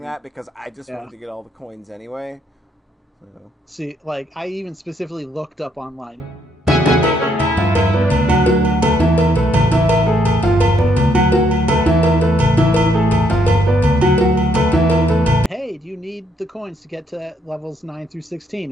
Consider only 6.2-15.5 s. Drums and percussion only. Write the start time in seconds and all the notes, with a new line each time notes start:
6.67 low bongo, high conga, high timbale
6.86 low bongo, high conga, high timbale
7.03 cowbell, high conga, low agogo
7.22 high conga
7.39 cowbell, high conga, low agogo
7.57 cowbell
7.75 cowbell, high conga, low conga, low agogo
7.94 high conga
8.10 cowbell, high conga, low agogo
8.29 high conga, low agogo
8.46 cowbell, high conga
8.65 high conga, low agogo
8.82 cowbell, high conga, low agogo
9.00 cowbell, high conga
9.18 cowbell, high conga, low agogo
9.36 cowbell, high conga
9.54 cowbell, high conga, low timbale, low agogo
9.72 cowbell, high conga, low agogo
9.89 cowbell, high conga, low agogo
10.08 high conga
10.25 cowbell, high conga, low agogo
10.43 cowbell
10.60 cowbell, high conga, low conga, low agogo
10.79 high conga, low conga
10.97 cowbell, high conga, low agogo
11.15 high conga, low agogo
11.32 cowbell, high conga
11.51 high conga, low agogo
11.68 cowbell, high conga, low agogo
11.86 cowbell, high conga
12.03 cowbell, high conga, low agogo
12.21 cowbell, high conga
12.39 cowbell, high conga, low agogo
12.57 cowbell, high conga, low agogo
12.74 cowbell, high conga, low agogo
12.94 high conga
13.11 cowbell, high conga, low agogo
13.30 cowbell
13.46 cowbell, high conga, low conga, low agogo
13.66 high conga
13.82 cowbell, high conga, low agogo
14.01 high conga, low agogo
14.18 cowbell, high conga
14.37 high conga, low agogo
14.54 cowbell, high conga, low agogo
14.72 cowbell, high conga
14.90 cowbell, high conga, low agogo
15.08 cowbell, high conga
15.26 cowbell, high conga, low agogo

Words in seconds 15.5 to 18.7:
Hey, do you need the coins to get to levels nine through sixteen?